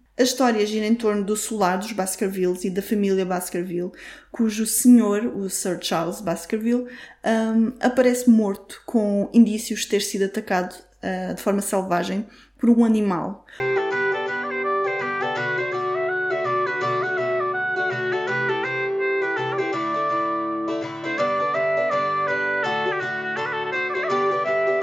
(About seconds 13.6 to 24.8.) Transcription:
Already playing: C3 E3 A3 G4 C5
13.76 E3 A3 G4 A4
13.91 G2 D3 B3 G4 B4
14.12 D3 B3 G4 A4
14.26 G2 D3 B3 G4 B4
14.44 D5
14.51 C5
14.64 D5
14.84 D3 B3 G4 C5
14.99 G2 D3 B3 G4
15.21 D3 B3 G4 A4
15.35 B2 D3 A3 F#4 B4
15.58 D3 A3 F#4 C5
15.72 B2 D3 A3 F#4 D5
15.95 E5
16.09 F#5
16.30 D3 A3 F#4 E5
16.44 B2 D3 A3 F#4 D5
16.67 D3 A3 F#4 B4
16.81 B2 D3 A3 F#4 D5
17.03 D3 A3 F#4 F#5
17.17 B2 D3 A3 F#4 E5
17.40 D5
17.54 F#5
17.76 D3 A3 F#4 F#5
17.90 B2 D3 A3 F#4
18.12 D3 A3 F#4 A4
18.27 C3 E3 A3 G4 B4
18.49 E3 A3 G4 A4
18.64 C3 E3 A3 G4 C5
19.00 C5
19.22 E3 A3 G4 B4
19.36 C3 E3 A3 G4 A4
19.53 D5
19.58 E3 A3 G4 C5
19.73 A2 D3 A3 E4 D5
19.94 D3 A3 E4
20.09 A2 D3 A3 E4
20.68 D3 A3 E4
20.81 A2 D3 A3 E4
21.04 D3 A3 E4 C5
21.18 G2 D3 B3 D4 D5
21.40 D3 B3 D4
21.54 G2 D3 B3 D4 E5
21.77 D3 B3 D4
21.90 G2 D3 B3 D4 D5
22.27 G2 D3 B3 D4 B4
22.63 A2 D3 A3 F#4 A4
22.86 D3 A3 F#4
22.92 G4
23.00 A2 D3 A3 F#4
23.23 F#4
23.37 A2 D3 A3 F#4 A4
23.46 B4
23.52 A4
23.65 A4
23.72 A2 D3 A3 F#4 C5
23.89 D5
23.94 D3 A3 F#4 C5
24.04 E5
24.08 G2 D3 B3 G4 D5
24.31 D3 B3 G4
24.45 G2 D3 B3 G4 E5
24.67 D3 B3 G4

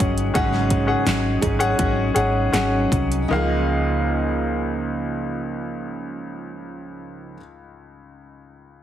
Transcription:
Already playing: F#3 C#4 D#4 G#4 F#5
0.00 G1, kick, closed hi-hat
0.18 closed hi-hat
0.34 G#1 G#2 C#3 F#3 C#4 D#4 G#4 F#5, kick, closed hi-hat
0.53 snare
0.70 kick, closed hi-hat
0.87 C#4 G#4 F#5
1.05 G#1 F#3 C#4 D#4 G#4, snare, clap, closed hi-hat
1.41 G#1 F#3 C#4 D#4 G#4, kick, closed hi-hat
1.59 C#4 G#4 F#5, closed hi-hat
1.79 G#1 F#3 C#4 D#4 G#4, kick, closed hi-hat
2.14 G#1 F#3 C#4 D#4 G#4 F#5, closed hi-hat
2.52 G#1 F#3 C#4 D#4 G#4 F#5, snare, clap, closed hi-hat
2.92 C2, kick, closed hi-hat
3.12 closed hi-hat
3.28 C#2 C#3 F3 D#4 A#4
3.32 A#3 D#4 G#4 F5

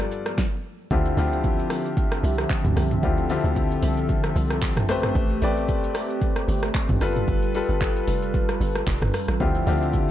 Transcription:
Already playing: G2 F3 G3 B3 F4 A4 B4 D5
0.12 shaker
0.26 cross-stick, shaker
0.38 kick, snare
0.91 D2 D3 F3 C4 E4 F4 G4 E5, kick, shaker
1.05 shaker
1.17 D2 D3 C4 E4 F4 G4, open hi-hat, shaker
1.32 shaker
1.44 kick, shaker
1.59 shaker
1.70 cross-stick, open hi-hat, shaker
1.85 shaker
1.97 kick, shaker
2.12 cross-stick, shaker
2.23 C2, open hi-hat, shaker
2.38 cross-stick, shaker
2.50 kick, clap, shaker
2.65 D2, mid tom, shaker
2.76 C2, cross-stick, open hi-hat, shaker
2.91 mid tom, shaker
3.03 D2 D3 C4 E4 F4 G4 A4, kick, shaker
3.18 shaker
3.30 D3 C4 E4 F4 G4, open hi-hat, shaker
3.44 D2, shaker
3.56 kick, shaker
3.72 shaker
3.83 C2, open hi-hat, shaker
3.97 shaker
4.09 kick, shaker
4.24 cross-stick, shaker
4.36 C2, open hi-hat, shaker
4.50 cross-stick, shaker
4.62 kick, clap, shaker
4.77 cross-stick, mid tom, shaker
4.89 A1 A3 C4 G4 B4 C5, cross-stick, open hi-hat, shaker
5.03 cross-stick, mid tom, shaker
5.15 A1, kick, shaker
5.30 shaker
5.42 A1 A3 G4 B4 D5, open hi-hat, shaker
5.57 shaker
5.68 kick, shaker
5.84 shaker
5.95 cross-stick, open hi-hat, shaker
6.10 shaker
6.22 kick, shaker
6.36 cross-stick, shaker
6.48 G1, open hi-hat, shaker
6.63 cross-stick, shaker
6.75 kick, clap, shaker
6.89 A1, mid tom, shaker
7.01 G1 G3 F4 A4 B4, cross-stick, open hi-hat, shaker
7.16 mid tom, shaker
7.28 G1, kick, shaker
7.42 shaker
7.55 G3 F4 A4 B4, open hi-hat, shaker
7.69 G1, shaker
7.81 kick, clap, shaker
7.96 shaker
8.08 F1, open hi-hat, shaker
8.22 shaker
8.34 kick, shaker
8.49 cross-stick, shaker
8.60 G1, open hi-hat, shaker
8.75 cross-stick, shaker
8.87 F1, kick, clap, shaker
9.02 G1, cross-stick, mid tom, shaker
9.14 cross-stick, open hi-hat, shaker
9.28 A1, cross-stick, shaker
9.40 D2 D3 F3 C4 E4 F4 G4 E5, kick, shaker
9.55 shaker
9.67 D2 D3 C4 E4 F4 G4, open hi-hat, shaker
9.82 shaker
9.93 kick, shaker

